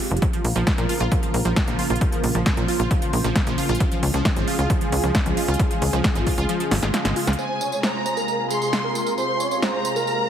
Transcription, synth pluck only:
0, 0, Header, 1, 2, 480
1, 0, Start_track
1, 0, Key_signature, -4, "minor"
1, 0, Tempo, 447761
1, 237, Time_signature, 4, 2, 24, 8
1, 11034, End_track
2, 0, Start_track
2, 0, Title_t, "Synth pluck"
2, 0, Program_c, 0, 84
2, 237, Note_on_c, 0, 53, 81
2, 282, Note_off_c, 0, 53, 0
2, 357, Note_on_c, 0, 53, 76
2, 402, Note_off_c, 0, 53, 0
2, 596, Note_on_c, 0, 53, 99
2, 664, Note_off_c, 0, 53, 0
2, 836, Note_on_c, 0, 53, 103
2, 904, Note_off_c, 0, 53, 0
2, 956, Note_on_c, 0, 65, 76
2, 1023, Note_off_c, 0, 65, 0
2, 1076, Note_on_c, 0, 65, 96
2, 1144, Note_off_c, 0, 65, 0
2, 1196, Note_on_c, 0, 53, 83
2, 1241, Note_off_c, 0, 53, 0
2, 1316, Note_on_c, 0, 53, 74
2, 1361, Note_off_c, 0, 53, 0
2, 1556, Note_on_c, 0, 53, 100
2, 1624, Note_off_c, 0, 53, 0
2, 1796, Note_on_c, 0, 53, 100
2, 1864, Note_off_c, 0, 53, 0
2, 1916, Note_on_c, 0, 65, 74
2, 1984, Note_off_c, 0, 65, 0
2, 2036, Note_on_c, 0, 65, 103
2, 2104, Note_off_c, 0, 65, 0
2, 2156, Note_on_c, 0, 53, 81
2, 2201, Note_off_c, 0, 53, 0
2, 2276, Note_on_c, 0, 53, 79
2, 2321, Note_off_c, 0, 53, 0
2, 2517, Note_on_c, 0, 53, 96
2, 2584, Note_off_c, 0, 53, 0
2, 2757, Note_on_c, 0, 53, 100
2, 2824, Note_off_c, 0, 53, 0
2, 2877, Note_on_c, 0, 65, 76
2, 2944, Note_off_c, 0, 65, 0
2, 2997, Note_on_c, 0, 65, 95
2, 3064, Note_off_c, 0, 65, 0
2, 3117, Note_on_c, 0, 53, 85
2, 3162, Note_off_c, 0, 53, 0
2, 3238, Note_on_c, 0, 53, 72
2, 3282, Note_off_c, 0, 53, 0
2, 3478, Note_on_c, 0, 53, 103
2, 3544, Note_off_c, 0, 53, 0
2, 3718, Note_on_c, 0, 53, 101
2, 3784, Note_off_c, 0, 53, 0
2, 3838, Note_on_c, 0, 65, 74
2, 3904, Note_off_c, 0, 65, 0
2, 3958, Note_on_c, 0, 65, 100
2, 4024, Note_off_c, 0, 65, 0
2, 4078, Note_on_c, 0, 53, 85
2, 4122, Note_off_c, 0, 53, 0
2, 4198, Note_on_c, 0, 53, 78
2, 4242, Note_off_c, 0, 53, 0
2, 4437, Note_on_c, 0, 53, 102
2, 4504, Note_off_c, 0, 53, 0
2, 4677, Note_on_c, 0, 53, 102
2, 4744, Note_off_c, 0, 53, 0
2, 4798, Note_on_c, 0, 65, 77
2, 4864, Note_off_c, 0, 65, 0
2, 4918, Note_on_c, 0, 65, 100
2, 4984, Note_off_c, 0, 65, 0
2, 5038, Note_on_c, 0, 53, 85
2, 5082, Note_off_c, 0, 53, 0
2, 5158, Note_on_c, 0, 53, 75
2, 5202, Note_off_c, 0, 53, 0
2, 5398, Note_on_c, 0, 53, 103
2, 5465, Note_off_c, 0, 53, 0
2, 5638, Note_on_c, 0, 53, 98
2, 5704, Note_off_c, 0, 53, 0
2, 5758, Note_on_c, 0, 65, 75
2, 5825, Note_off_c, 0, 65, 0
2, 5878, Note_on_c, 0, 65, 102
2, 5944, Note_off_c, 0, 65, 0
2, 5998, Note_on_c, 0, 53, 85
2, 6042, Note_off_c, 0, 53, 0
2, 6118, Note_on_c, 0, 53, 78
2, 6162, Note_off_c, 0, 53, 0
2, 6358, Note_on_c, 0, 53, 101
2, 6424, Note_off_c, 0, 53, 0
2, 6598, Note_on_c, 0, 53, 101
2, 6664, Note_off_c, 0, 53, 0
2, 6718, Note_on_c, 0, 65, 78
2, 6785, Note_off_c, 0, 65, 0
2, 6838, Note_on_c, 0, 65, 96
2, 6904, Note_off_c, 0, 65, 0
2, 6957, Note_on_c, 0, 53, 86
2, 7002, Note_off_c, 0, 53, 0
2, 7078, Note_on_c, 0, 53, 75
2, 7122, Note_off_c, 0, 53, 0
2, 7317, Note_on_c, 0, 65, 79
2, 7362, Note_off_c, 0, 65, 0
2, 7437, Note_on_c, 0, 53, 82
2, 7482, Note_off_c, 0, 53, 0
2, 7558, Note_on_c, 0, 56, 99
2, 7602, Note_off_c, 0, 56, 0
2, 7677, Note_on_c, 0, 65, 74
2, 7704, Note_off_c, 0, 65, 0
2, 7797, Note_on_c, 0, 65, 75
2, 7824, Note_off_c, 0, 65, 0
2, 11034, End_track
0, 0, End_of_file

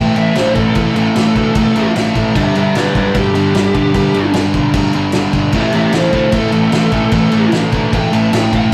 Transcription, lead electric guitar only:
0, 0, Header, 1, 2, 480
1, 0, Start_track
1, 0, Tempo, 398406
1, 916, Time_signature, 4, 2, 24, 8
1, 10525, End_track
2, 0, Start_track
2, 0, Title_t, "Lead electric guitar"
2, 0, Program_c, 0, 29
2, 0, Note_on_c, 0, 79, 90
2, 197, Note_off_c, 0, 79, 0
2, 213, Note_on_c, 0, 76, 91
2, 437, Note_off_c, 0, 76, 0
2, 440, Note_on_c, 0, 72, 101
2, 665, Note_off_c, 0, 72, 0
2, 669, Note_on_c, 0, 69, 85
2, 888, Note_off_c, 0, 69, 0
2, 903, Note_on_c, 0, 69, 101
2, 2306, Note_off_c, 0, 69, 0
2, 2839, Note_on_c, 0, 67, 83
2, 2846, Note_on_c, 0, 76, 95
2, 3073, Note_off_c, 0, 76, 0
2, 3078, Note_off_c, 0, 67, 0
2, 3105, Note_on_c, 0, 67, 70
2, 3108, Note_on_c, 0, 76, 75
2, 3316, Note_off_c, 0, 67, 0
2, 3323, Note_off_c, 0, 76, 0
2, 3327, Note_on_c, 0, 71, 83
2, 3338, Note_on_c, 0, 74, 75
2, 3547, Note_off_c, 0, 71, 0
2, 3559, Note_off_c, 0, 74, 0
2, 3585, Note_on_c, 0, 71, 77
2, 3591, Note_on_c, 0, 74, 86
2, 3795, Note_off_c, 0, 71, 0
2, 3807, Note_off_c, 0, 74, 0
2, 3827, Note_on_c, 0, 67, 111
2, 5210, Note_off_c, 0, 67, 0
2, 6698, Note_on_c, 0, 67, 86
2, 6704, Note_on_c, 0, 76, 105
2, 6911, Note_off_c, 0, 67, 0
2, 6914, Note_off_c, 0, 76, 0
2, 6924, Note_on_c, 0, 67, 72
2, 6931, Note_on_c, 0, 76, 74
2, 7145, Note_off_c, 0, 67, 0
2, 7156, Note_off_c, 0, 76, 0
2, 7164, Note_on_c, 0, 64, 77
2, 7179, Note_on_c, 0, 72, 92
2, 7381, Note_off_c, 0, 64, 0
2, 7393, Note_off_c, 0, 72, 0
2, 7395, Note_on_c, 0, 64, 88
2, 7407, Note_on_c, 0, 72, 101
2, 7620, Note_off_c, 0, 64, 0
2, 7635, Note_off_c, 0, 72, 0
2, 7650, Note_on_c, 0, 69, 119
2, 9040, Note_off_c, 0, 69, 0
2, 9573, Note_on_c, 0, 79, 110
2, 9798, Note_off_c, 0, 79, 0
2, 9814, Note_on_c, 0, 81, 92
2, 10041, Note_off_c, 0, 81, 0
2, 10041, Note_on_c, 0, 79, 98
2, 10272, Note_off_c, 0, 79, 0
2, 10304, Note_on_c, 0, 79, 104
2, 10523, Note_off_c, 0, 79, 0
2, 10525, End_track
0, 0, End_of_file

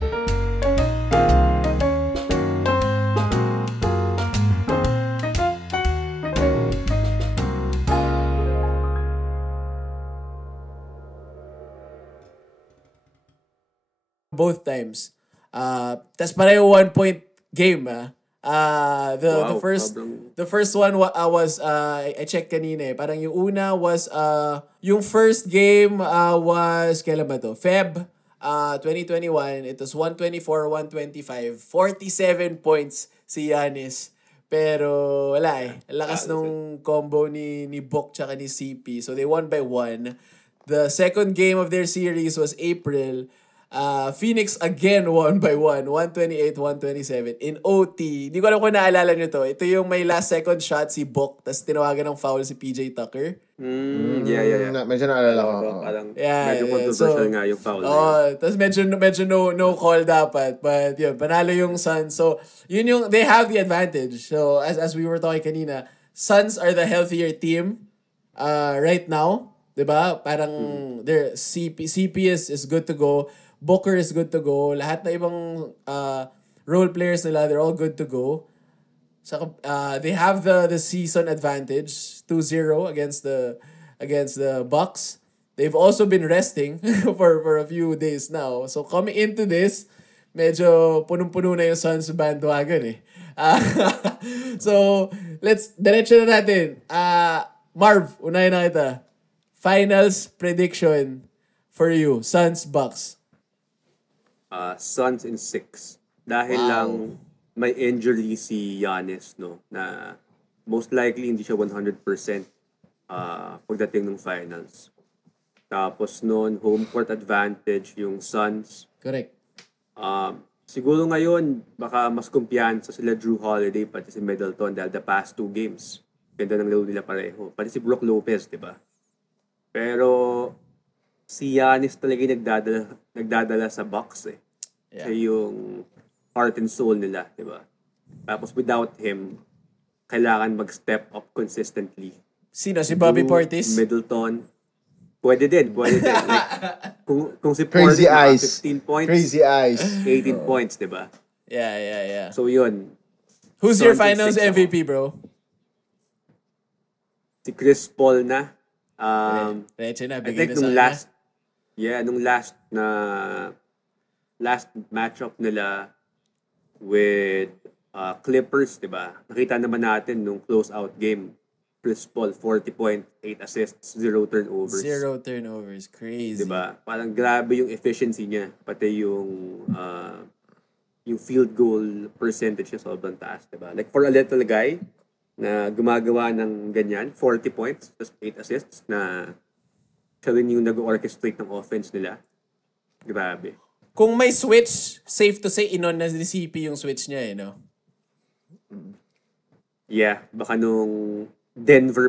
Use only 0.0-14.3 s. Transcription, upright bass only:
0, 0, Header, 1, 3, 480
1, 0, Start_track
1, 0, Key_signature, -5, "major"
1, 0, Tempo, 508044
1, 1687, Time_signature, 4, 2, 24, 8
1, 13532, End_track
2, 0, Start_track
2, 0, Title_t, "Upright bass"
2, 0, Program_c, 0, 32
2, 253, Note_on_c, 0, 30, 78
2, 716, Note_off_c, 0, 30, 0
2, 726, Note_on_c, 0, 34, 77
2, 1192, Note_off_c, 0, 34, 0
2, 1211, Note_on_c, 0, 36, 80
2, 1674, Note_off_c, 0, 36, 0
2, 1690, Note_on_c, 0, 39, 74
2, 1996, Note_off_c, 0, 39, 0
2, 2175, Note_on_c, 0, 42, 84
2, 2636, Note_off_c, 0, 42, 0
2, 2650, Note_on_c, 0, 44, 77
2, 3112, Note_off_c, 0, 44, 0
2, 3127, Note_on_c, 0, 46, 79
2, 3591, Note_off_c, 0, 46, 0
2, 3608, Note_on_c, 0, 42, 77
2, 4071, Note_off_c, 0, 42, 0
2, 4091, Note_on_c, 0, 44, 80
2, 4255, Note_off_c, 0, 44, 0
2, 4255, Note_on_c, 0, 42, 48
2, 4406, Note_off_c, 0, 42, 0
2, 4412, Note_on_c, 0, 41, 58
2, 4557, Note_off_c, 0, 41, 0
2, 4571, Note_on_c, 0, 46, 74
2, 5033, Note_off_c, 0, 46, 0
2, 5051, Note_on_c, 0, 41, 73
2, 5513, Note_off_c, 0, 41, 0
2, 5525, Note_on_c, 0, 39, 71
2, 5990, Note_off_c, 0, 39, 0
2, 6005, Note_on_c, 0, 37, 81
2, 6176, Note_off_c, 0, 37, 0
2, 6176, Note_on_c, 0, 34, 46
2, 6320, Note_off_c, 0, 34, 0
2, 6326, Note_on_c, 0, 30, 55
2, 6473, Note_off_c, 0, 30, 0
2, 6482, Note_on_c, 0, 32, 72
2, 6948, Note_off_c, 0, 32, 0
2, 6964, Note_on_c, 0, 36, 78
2, 7430, Note_off_c, 0, 36, 0
2, 7438, Note_on_c, 0, 37, 73
2, 11470, Note_off_c, 0, 37, 0
2, 13532, End_track
3, 0, Start_track
3, 0, Title_t, "Muted upright bass strokes"
3, 109, Note_on_c, 9, 29, 35
3, 204, Note_off_c, 9, 29, 0
3, 2020, Note_on_c, 9, 29, 34
3, 2114, Note_off_c, 9, 29, 0
3, 13532, End_track
0, 0, End_of_file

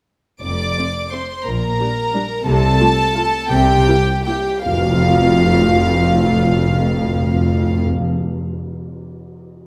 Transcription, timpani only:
0, 0, Header, 1, 2, 480
1, 0, Start_track
1, 0, Key_signature, -1, "major"
1, 0, Tempo, 335383
1, 621, Time_signature, 3, 2, 24, 8
1, 3994, Tempo, 355450
1, 4954, Tempo, 366972
1, 5434, Tempo, 397614
1, 9274, Tempo, 371287
1, 12649, End_track
2, 0, Start_track
2, 0, Title_t, "Timpani"
2, 0, Program_c, 0, 47
2, 4956, Note_on_c, 0, 48, 81
2, 5627, Note_off_c, 0, 48, 0
2, 6390, Note_on_c, 0, 41, 76
2, 6474, Note_off_c, 0, 41, 0
2, 6476, Note_on_c, 0, 41, 75
2, 6555, Note_off_c, 0, 41, 0
2, 6555, Note_on_c, 0, 41, 70
2, 6638, Note_off_c, 0, 41, 0
2, 6638, Note_on_c, 0, 41, 72
2, 6714, Note_off_c, 0, 41, 0
2, 6714, Note_on_c, 0, 41, 79
2, 6794, Note_off_c, 0, 41, 0
2, 6794, Note_on_c, 0, 41, 72
2, 6875, Note_off_c, 0, 41, 0
2, 6875, Note_on_c, 0, 41, 81
2, 6958, Note_off_c, 0, 41, 0
2, 6964, Note_on_c, 0, 41, 72
2, 7048, Note_off_c, 0, 41, 0
2, 7050, Note_on_c, 0, 41, 70
2, 7134, Note_off_c, 0, 41, 0
2, 7136, Note_on_c, 0, 41, 74
2, 7218, Note_off_c, 0, 41, 0
2, 7218, Note_on_c, 0, 41, 80
2, 7301, Note_off_c, 0, 41, 0
2, 7301, Note_on_c, 0, 41, 69
2, 7382, Note_off_c, 0, 41, 0
2, 7382, Note_on_c, 0, 41, 76
2, 7465, Note_off_c, 0, 41, 0
2, 7470, Note_on_c, 0, 41, 74
2, 7554, Note_off_c, 0, 41, 0
2, 7555, Note_on_c, 0, 41, 73
2, 7630, Note_off_c, 0, 41, 0
2, 7630, Note_on_c, 0, 41, 73
2, 7714, Note_off_c, 0, 41, 0
2, 7715, Note_on_c, 0, 41, 79
2, 7798, Note_off_c, 0, 41, 0
2, 7798, Note_on_c, 0, 41, 65
2, 7875, Note_off_c, 0, 41, 0
2, 7875, Note_on_c, 0, 41, 75
2, 7958, Note_off_c, 0, 41, 0
2, 7961, Note_on_c, 0, 41, 72
2, 8045, Note_off_c, 0, 41, 0
2, 8048, Note_on_c, 0, 41, 73
2, 8131, Note_off_c, 0, 41, 0
2, 8131, Note_on_c, 0, 41, 72
2, 8213, Note_off_c, 0, 41, 0
2, 8213, Note_on_c, 0, 41, 75
2, 8297, Note_off_c, 0, 41, 0
2, 8300, Note_on_c, 0, 41, 66
2, 8384, Note_off_c, 0, 41, 0
2, 8392, Note_on_c, 0, 41, 79
2, 8471, Note_off_c, 0, 41, 0
2, 8471, Note_on_c, 0, 41, 73
2, 8549, Note_off_c, 0, 41, 0
2, 8549, Note_on_c, 0, 41, 78
2, 8632, Note_off_c, 0, 41, 0
2, 8632, Note_on_c, 0, 41, 70
2, 8712, Note_off_c, 0, 41, 0
2, 8712, Note_on_c, 0, 41, 69
2, 8795, Note_off_c, 0, 41, 0
2, 8795, Note_on_c, 0, 41, 71
2, 8879, Note_off_c, 0, 41, 0
2, 8885, Note_on_c, 0, 41, 78
2, 8969, Note_off_c, 0, 41, 0
2, 8973, Note_on_c, 0, 41, 73
2, 9057, Note_off_c, 0, 41, 0
2, 9063, Note_on_c, 0, 41, 76
2, 9146, Note_off_c, 0, 41, 0
2, 9149, Note_on_c, 0, 41, 73
2, 9232, Note_off_c, 0, 41, 0
2, 9233, Note_on_c, 0, 41, 83
2, 9318, Note_off_c, 0, 41, 0
2, 9318, Note_on_c, 0, 41, 75
2, 9407, Note_off_c, 0, 41, 0
2, 9407, Note_on_c, 0, 41, 74
2, 9496, Note_off_c, 0, 41, 0
2, 9498, Note_on_c, 0, 41, 65
2, 9584, Note_off_c, 0, 41, 0
2, 9584, Note_on_c, 0, 41, 81
2, 9673, Note_off_c, 0, 41, 0
2, 9673, Note_on_c, 0, 41, 72
2, 9762, Note_off_c, 0, 41, 0
2, 9762, Note_on_c, 0, 41, 76
2, 9851, Note_off_c, 0, 41, 0
2, 9851, Note_on_c, 0, 41, 77
2, 9940, Note_off_c, 0, 41, 0
2, 9940, Note_on_c, 0, 41, 77
2, 10030, Note_off_c, 0, 41, 0
2, 10030, Note_on_c, 0, 41, 67
2, 10120, Note_off_c, 0, 41, 0
2, 10128, Note_on_c, 0, 41, 76
2, 10215, Note_off_c, 0, 41, 0
2, 10215, Note_on_c, 0, 41, 69
2, 10305, Note_off_c, 0, 41, 0
2, 10320, Note_on_c, 0, 41, 74
2, 10410, Note_off_c, 0, 41, 0
2, 10416, Note_on_c, 0, 41, 68
2, 10506, Note_off_c, 0, 41, 0
2, 10509, Note_on_c, 0, 41, 82
2, 10599, Note_off_c, 0, 41, 0
2, 12649, End_track
0, 0, End_of_file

